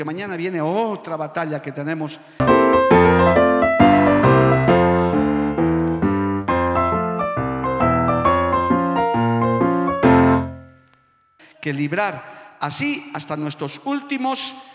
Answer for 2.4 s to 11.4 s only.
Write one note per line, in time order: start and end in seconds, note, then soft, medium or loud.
2.47 2.71 A#3 medium
2.47 2.71 C4 medium
2.47 2.72 E4 medium
2.47 2.73 G4 medium
2.47 2.73 A4 medium
2.47 2.70 C5 loud
2.73 2.88 C5 loud
2.91 3.28 F2 loud
2.91 3.29 F3 medium
2.91 3.05 A4 loud
3.05 3.18 A#4 medium
3.19 3.27 C5 loud
3.27 3.35 E5 medium
3.36 3.60 A3 medium
3.36 3.60 C4 medium
3.36 3.60 F4 medium
3.36 3.59 D5 loud
3.62 3.77 E5 loud
3.80 4.17 G1 medium
3.80 4.18 G2 medium
3.80 4.04 G3 medium
3.80 4.05 B3 medium
3.80 4.05 F4 medium
3.80 3.93 F5 loud
3.93 4.07 E5 medium
4.07 4.22 D5 medium
4.23 4.61 C2 medium
4.23 4.61 C3 medium
4.23 4.48 G3 medium
4.23 4.48 A#3 medium
4.23 4.49 E4 medium
4.23 4.50 G4 medium
4.23 4.47 C5 medium
4.51 4.66 E5 medium
4.68 5.06 F2 medium
4.68 5.06 F3 medium
4.68 6.26 A4 medium
4.68 6.26 C5 medium
4.68 6.05 F5 medium
5.13 5.47 D2 medium
5.13 5.46 D3 medium
5.58 5.91 E2 medium
5.58 5.91 E3 medium
6.02 6.36 G2 medium
6.02 6.36 G3 medium
6.48 6.86 F2 medium
6.48 6.74 C5 medium
6.48 6.71 C6 medium
6.75 7.17 E5 medium
6.75 7.17 C6 medium
6.75 7.13 E6 medium
6.92 7.16 F3 soft
6.92 7.17 A3 soft
6.92 7.17 F4 soft
7.19 7.61 D5 medium
7.19 7.57 D6 medium
7.37 7.74 C2 medium
7.64 7.81 C5 medium
7.64 7.79 C6 medium
7.80 8.17 E1 medium
7.80 8.16 E2 medium
7.80 8.07 E5 medium
7.80 8.04 E6 loud
8.08 8.25 D5 medium
8.08 8.23 D6 medium
8.25 8.63 F2 medium
8.25 8.51 C#5 medium
8.25 8.48 C#6 loud
8.53 8.95 C5 medium
8.53 8.91 C6 medium
8.70 8.95 F3 soft
8.70 8.95 C#4 soft
8.70 8.95 F4 medium
8.96 9.39 A#4 medium
8.96 9.39 F5 medium
8.96 9.35 A#5 medium
9.14 9.53 A#2 medium
9.41 9.84 C5 medium
9.41 9.80 C6 medium
9.60 9.85 F3 soft
9.60 9.85 C#4 medium
9.60 9.85 F4 medium
9.87 10.04 C#5 medium
9.87 10.02 C#6 medium
10.03 10.32 F2 loud
10.03 10.32 C3 medium
10.03 10.32 A3 medium
10.03 10.33 C4 medium
10.03 10.33 F4 medium
10.03 10.33 A4 medium
10.03 10.33 A5 medium